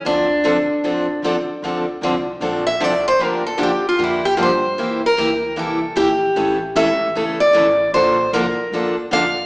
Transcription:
X:1
M:4/4
L:1/8
Q:"Swing" 1/4=152
K:Dm
V:1 name="Steel-string acoustic guitar"
D6 z2 | z4 z e d c | B A G F E G c2- | c B3 A2 G2- |
G z e3 d3 | c2 B3 z f2 |]
V:2 name="Steel-string acoustic guitar"
[D,F,CDA] z [D,F,CDA] z [D,F,CDA] z [D,F,CDA] z | [D,F,CDA] z [D,F,CDA] z [D,F,CDA] z [D,F,CDA] z | [D,F,B,DG] z [D,F,B,DG] z [D,F,B,DG] z [D,F,B,DG] z | [E,B,EG] z [E,B,EG] z [E,B,EG] z [E,B,EG] z |
[E,A,^CEA] z [E,A,CEA] z [E,A,CEA] z [E,A,CEA] z | [D,F,B,DA] z [D,F,B,DA] z [D,F,B,DA] z [D,F,B,DA] z |]
V:3 name="Steel-string acoustic guitar"
[D,F,CDA] z [D,F,CDA] z [D,F,CDA] z [D,F,CDA] z | [D,F,CDA] z [D,F,CDA] z [D,F,CDA] z [D,F,CDA] z | [D,F,B,DG] z [D,F,B,DG] z [D,F,B,DG] z [D,F,B,DG] z | [E,B,EG] z [E,B,EG] z [E,B,EG] z [E,B,EG] z |
[^C,E,A,^CA] z [C,E,A,CA] z [C,E,A,CA] z [C,E,A,CA] z | [D,F,B,DA] z [D,F,B,DA] z [D,F,B,DA] z [D,F,B,DA] z |]
V:4 name="Upright bass" clef=bass
D,,4 A,,,4 | D,,2 C,,2 B,,,2 C,,2 | D,,2 E,,2 F,,2 G,,2 | E,,2 D,,2 C,,2 B,,,2 |
A,,,2 ^G,,,2 =G,,,2 A,,,2 | B,,,2 C,, z D,,2 F,,2 |]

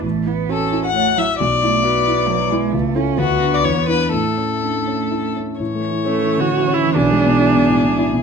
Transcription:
X:1
M:3/4
L:1/16
Q:1/4=133
K:A
V:1 name="Violin"
z4 A3 f3 e2 | d8- d2 z2 | z4 F3 d c2 B2 | A8- A2 z2 |
c12 | G12 |]
V:2 name="Viola"
z12 | z12 | z12 | z12 |
z4 A,3 F3 E2 | D8- D2 z2 |]
V:3 name="Grand piano"
A,,,2 E2 F2 E2 c2 E2 | B,,,2 E2 F2 E2 B2 E2 | C,,2 [EA]2 D,,2 [DF]2 E,,2 [DE]2 | A,,2 C2 D2 C2 E2 C2 |
(3A,,2 A,2 E,2 (3C2 E,2 D,2 (3E,2 C2 E,2 | (3B,,,2 G,2 B,,2 (3E2 B,,2 A,,2 (3B,,2 E2 B,,2 |]
V:4 name="Cello"
A,2 B,2 C4 A,2 F,2 | G,2 A,2 B,4 F,2 G,2 | A,2 C2 B,8 | A,8- A,2 z2 |
E,12- | E,12 |]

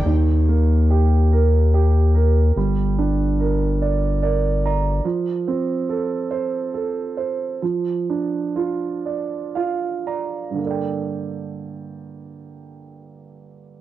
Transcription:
X:1
M:6/8
L:1/8
Q:3/8=47
K:Gm
V:1 name="Grand piano"
E, B, G B G B | G, D B d [Bd] [db] | F, C A c A c | F, D F d [Ff] [db] |
[G,,D,B,Adg]6 |]
V:2 name="Analog synth bass" clef=bass
E,,6 | G,,,6 | z6 | z6 |
z6 |]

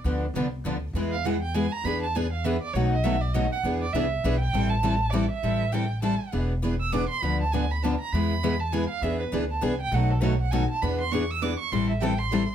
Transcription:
X:1
M:3/4
L:1/8
Q:"Swing" 1/4=201
K:Ephr
V:1 name="Violin"
z6 | z f ^f g ^g _b | b a ^g f e d | ^c ^d e =d ^d ^f |
z d e3 g- | g a3 d e- | e2 g2 a2 | z3 e' d' c' |
b a ^g b a _b | b3 a ^g f | e B z a ^g =g | ^f A ^c f ^g a |
b c' ^c' e' d' c' | c' e g c'2 z |]
V:2 name="Steel-string acoustic guitar"
[D,F,B,D] z [D,F,B,D] z [D,F,B,D] z | [E,^G,B,E^G] z [E,G,B,EG] z [E,G,B,EG] z | [E,B,D^G] z [E,B,DG] z [E,B,DG] z | [B,,^F,A,^D^F] z [B,,F,A,DF] z [B,,F,A,DF] z |
[E,B,D^G] z [E,B,DG] z [E,B,DG] z | [E,G,CEA] z [E,G,CEA] z [E,G,CEA] z | [E,G,CEA] z [E,G,CEA] z [E,G,CEA] z | [E,B,D^G] z [E,B,DG] z [E,B,DG] z |
[D,F,B,D] z [D,F,B,D] z [D,F,B,D] z | [E,^G,B,E^G] z [E,G,B,EG] z [E,G,B,EG] z | [E,B,D^G] z [E,B,DG] z [E,B,DG] z | [B,,^F,A,^D^F] z [B,,F,A,DF] z [B,,F,A,DF] z |
[E,B,D^G] z [E,B,DG] z [E,B,DG] z | [E,G,CEA] z [E,G,CEA] z [E,G,CEA] z |]
V:3 name="Steel-string acoustic guitar"
[D,F,B,D] z [D,F,B,D] z [D,F,B,D] z | [E,^G,B,E^G] z [E,G,B,EG] z [E,G,B,EG] z | [E,B,D^GB] z [E,B,DGB] z [E,B,DGB] z | [B,,^D,^F,B,^DA] z [B,,D,F,B,DA] z [B,,D,F,B,DA] z |
[E,B,D^GB] z [E,B,DGB] z [E,B,DGB] z | [E,G,CEA] z [E,G,CEA] z [E,G,CEA] z | [E,G,CEA] z [E,G,CEA] z [E,G,CEA] z | [E,B,D^GB] z [E,B,DGB] z [E,B,DGB] z |
[D,F,B,D] z [D,F,B,D] z [D,F,B,D] z | [E,^G,B,E^G] z [E,G,B,EG] z [E,G,B,EG] z | [E,B,D^GB] z [E,B,DGB] z [E,B,DGB] z | [B,,^D,^F,B,^DA] z [B,,D,F,B,DA] z [B,,D,F,B,DA] z |
[E,B,D^GB] z [E,B,DGB] z [E,B,DGB] z | [E,G,CEA] z [E,G,CEA] z [E,G,CEA] z |]
V:4 name="Upright bass" clef=bass
D,,2 C,,2 D,,2 | E,,6 | E,,6 | B,,,6 |
E,,2 C,,2 B,,,2 | A,,,6 | A,,,6 | E,,,6 |
D,,6 | E,,6 | E,,2 D,,2 C,,2 | B,,,6 |
E,,6 | A,,,6 |]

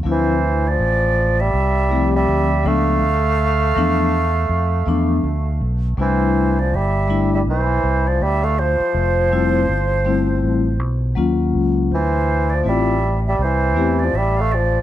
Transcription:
X:1
M:4/4
L:1/16
Q:"Swing 16ths" 1/4=81
K:C
V:1 name="Flute"
c3 d4 e4 e3 f2- | f12- f2 z2 | c3 d e3 e c3 d e f c2- | c8- c2 z6 |
c3 d e3 e c3 d e f d2 |]
V:2 name="Vibraphone"
[F,A,CE]2 z8 [F,A,CEG]2 z2 [F,A,B,D]2 | z4 [F,A,B,D]2 z4 [F,A,B,D]2 z4 | [G,A,DE]2 z4 [G,A,DE]2 z8 | z2 [G,A,CE]2 z2 [G,A,CE]2 z4 [_G,_B,_DF]4 |
z4 [A,CEF]2 z4 [A,CEG]2 z4 |]
V:3 name="Bassoon" clef=bass
E,3 F,4 G,4 G,3 A,2- | A,12- A,2 z2 | E,3 F, G,3 G, E,3 F, G, A, F,2- | F,8- F,2 z6 |
E,3 F, G,3 G, E,3 F, G, A, F,2 |]
V:4 name="Fingered electric bass" clef=bass
D,,4 A,,,4 C,,4 D,,2 _D,,2 | D,,4 E,,4 F,,2 E,,2 D,,2 B,,,2 | C,,4 G,,,4 B,,,2 C,,2 D,,3 z | F,,,4 G,,,4 A,,,2 B,,,2 _E,,2 _D,,2 |
D,,4 A,,,4 C,,2 E,,2 A,,,4 |]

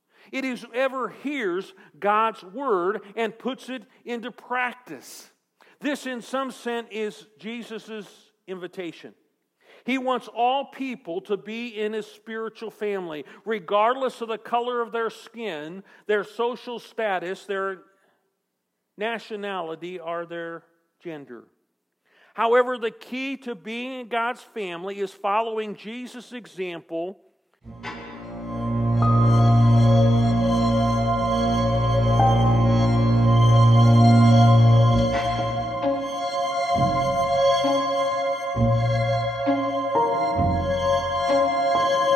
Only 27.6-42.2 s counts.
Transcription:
X:1
M:4/4
L:1/8
Q:1/4=66
K:Bbdor
V:1 name="Grand piano"
z3 e'4- e'- | e' z g6 | z f6 z | z3 [Bb]4 c' |]
V:2 name="Synth texture"
[dfc']8 | [dfc']8 | [dfc']8 | [dfc']8 |]
V:3 name="Violin section"
z8 | z8 | z2 D2 z2 D2 | z2 D2 z2 D2 |]
V:4 name="Cello section" clef=bass
B,,8 | B,,8 | B,,2 z2 F,,2 z2 | B,,2 z2 F,,2 z2 |]
V:5 name="Double bass section" clef=bass
B,,,8 | B,,,8 | B,,,2 z2 F,,,2 z2 | B,,,2 z2 F,,,2 z2 |]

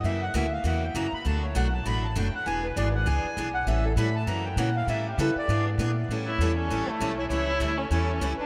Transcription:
X:1
M:4/4
L:1/8
Q:"Swing" 1/4=198
K:Amix
V:1 name="Accordion"
e f e =f ^f g ^a b | a c f a b a g f | ^g B d f g3 f | e A b a ^a g f =f |
e G B d2 z3 | z c2 A2 E2 c | c3 A A2 z B |]
V:2 name="Violin"
z8 | z8 | z8 | z8 |
z8 | z E2 C2 A,2 E | E3 C C2 z D |]
V:3 name="Steel-string acoustic guitar"
[C,E,^A,CF] z [C,E,A,CF] z [C,E,A,CF] z [C,E,A,CF] z | [B,,F,A,DF] z [B,,F,A,DF] z [B,,F,A,DF] z [B,,F,A,DF] z | [E,B,D^G] z [E,B,DG] z [E,B,DG] z [E,B,DG] z | [E,G,CEA] z [E,G,CEA] z [C,E,^A,CF] z [C,E,A,CF] z |
[E,G,CEA] z [E,G,CEA] z [E,B,D^G] z [E,B,DG] z | [E,G,CEA] z [E,G,CEA] z [E,G,CEA] z [E,G,CEA] z | [E,G,CEA] z [E,G,CEA] z [E,G,CEA] z [E,G,CEA] z |]
V:4 name="Upright bass" clef=bass
F,,2 D,,2 E,,2 F,, z | D,,2 B,,,2 A,,,2 F,,, z | E,,,2 ^G,,,2 C,, z B,,,2 | A,,,2 A,,2 F,,2 ^A,,2 |
A,,2 C, z ^G,,2 _B,,2 | A,,2 E,,2 A,,, z B,,,2 | C,,2 D,,2 E,,2 C,, z |]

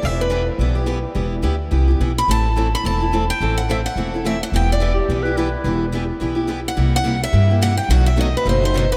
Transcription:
X:1
M:4/4
L:1/8
Q:"Swing" 1/4=214
K:Em
V:1 name="Steel-string acoustic guitar"
e B2 z4 z | z6 z b | a3 b a3 g- | g f e f3 e f |
g d2 z4 z | z6 z f- | f f2 e3 f g | f e ^d B c c c B |]
V:2 name="Clarinet"
z8 | z8 | z8 | z8 |
z3 G2 B E2- | E2 z6 | z8 | z8 |]
V:3 name="Steel-string acoustic guitar"
[E,B,EG] z [E,B,EG] z [E,B,EG] [B,EG] [E,B,EG] z | [E,B,EG] z [E,B,EG] z [E,B,EG] [B,EG] [E,B,EG] z | [E,A,CEA] z [E,A,CEA] z [E,A,CEA] [CEA] [E,A,CEA] z | [E,A,CEA] z [E,A,CEA] z [E,A,CEA] [CEA] [E,A,CEA] z |
[E,B,EG] z [E,B,EG] z [E,B,EG] [B,EG] [E,B,EG] z | [E,B,EG] z [E,B,EG] z [E,B,EG] [B,EG] [E,B,EG] z | [C,G,_B,EG] z [C,G,B,EG] z [C,G,B,EG] [B,EG] [C,G,B,EG] z | [B,,F,A,^DF] z [B,,F,A,DF] z [B,,F,A,DF] [A,DF] [B,,F,A,DF] z |]
V:4 name="Steel-string acoustic guitar"
[E,B,EGB] z [E,B,EGB] z [E,B,EGB] z [E,B,EGB] z | [E,B,EGB] z [E,B,EGB] z [E,B,EGB] z [E,B,EGB] z | [E,A,CEA] z [E,A,CEA] z [E,A,CEA] z [E,A,CEA] z | [E,A,CEA] z [E,A,CEA] z [E,A,CEA] z [E,A,CEA] z |
[E,B,EGB] z [E,B,EGB] z [E,B,EGB] z [E,B,EGB] z | [E,B,EGB] z [E,B,EGB] z [E,B,EGB] z [E,B,EGB] z | [C,G,_B,EG] z [C,G,B,EG] z [C,G,B,EG] z [C,G,B,EG] z | [B,,^D,F,B,^DA] z [B,,D,F,B,DA] z [B,,D,F,B,DA] z [B,,D,F,B,DA] z |]
V:5 name="Upright bass" clef=bass
E,,,4 B,,,4 | E,,,2 D,,2 C,,2 B,,,2 | A,,,4 E,,,4 | A,,,4 E,,,4 |
E,,,4 B,,,4 | E,,,4 B,,,4 | C,,4 G,,4 | B,,,4 F,,,4 |]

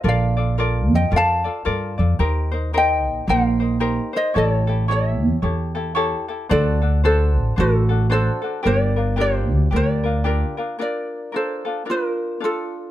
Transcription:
X:1
M:4/4
L:1/8
Q:"Swing" 1/4=112
K:Gm
V:1 name="Ukulele"
[df]3 [eg] [fa]3 z | z2 [eg]2 [cf]3 [ce] | [A^c]2 [c=e]4- [ce] z | [Ad]2 [Ac]2 [^FA]2 [Ac]2 |
[Bd]2 [Gc]2 [Bd]3 z | [K:Bb] [Bd]2 [Ac]2 [FB]2 [FA]2 |]
V:2 name="Ukulele"
[FABd] [FAd] [FABd]2 [FABd] [FAd] [FABd] [FAd] | [EGBc] [EBc] [EGBc]2 [EGBc] [EBc] [EGBc] [EBc] | [=EGA^c] [EGA] [EGAc]2 [EGAc] [EGA] [EGAc] [EGA] | [D^FAc] [DFA] [DFAc]2 [DFAc] [DFA] [DFAc] [DFA] |
[DFGB] [DFB] [DFGB]2 [DFGB] [DFB] [DFGB] [DFB] | [K:Bb] [DFB]2 [DFAB] [DFA] [DFB]2 [DFA]2 |]
V:3 name="Upright bass" clef=bass
B,,,3 F,, F,,2 G,, F,, | E,,3 B,,, B,,,4 | A,,,3 =E,, E,,4 | D,,3 A,,, A,,,4 |
G,,,3 D,, D,,4 | [K:Bb] z8 |]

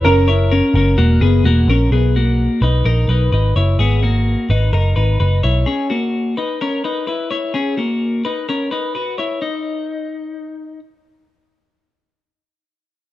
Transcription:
X:1
M:4/4
L:1/16
Q:1/4=128
K:B
V:1 name="Upright piano"
A12 z4 | z16 | z16 | z16 |
z16 | z16 | z16 |]
V:2 name="Clean electric guitar"
[CA]2 [Ec]2 [CA]2 [CA]2 [A,F]2 [B,G]2 [A,F]2 [CA]2 | [B,G]2 [A,F]4 [DB]2 [DA]2 [DB]2 [DB]2 [Ec]2 | [B,G]2 [A,F]4 [DB]2 [DA]2 [DB]2 [DB]2 [Ec]2 | [CG]2 [A,F]4 [DB]2 [CA]2 [DB]2 [EB]2 [Ec]2 |
[CG]2 [A,F]4 [DB]2 [CA]2 [DB]2 [FB]2 [Ec]2 | D12 z4 | z16 |]
V:3 name="Picked electric bass" clef=bass
F,,,4- F,,, z F,,,2 E,,,2 F,,,2 E,,,2 A,,,2 | B,,,4- B,,, z B,,,2 A,,,2 B,,,2 G,,,2 F,,,2 | G,,,4- G,,, z G,,,2 F,,,2 G,,,2 F,,,2 B,,,2 | z16 |
z16 | z16 | z16 |]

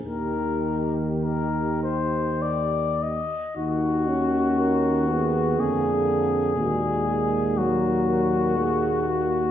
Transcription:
X:1
M:3/4
L:1/8
Q:1/4=59
K:Eb
V:1 name="Cornet"
B2 B c d e | [K:Ebm] G4 A2- | A2 G4 |]
V:2 name="French horn section"
G4- G z | [K:Ebm] G2 B A3 | G A B B A G |]
V:3 name="Euphonium"
E,4 z2 | [K:Ebm] E D2 C B,2 | A,2 G,2 B,2 |]
V:4 name="Trombone" clef=bass
E,4- E, z | [K:Ebm] E,4 =D,2 | B,,6 |]
V:5 name="Tuba" clef=bass
E,,4- E,, z | [K:Ebm] E,,4 F,,2 | E,,6 |]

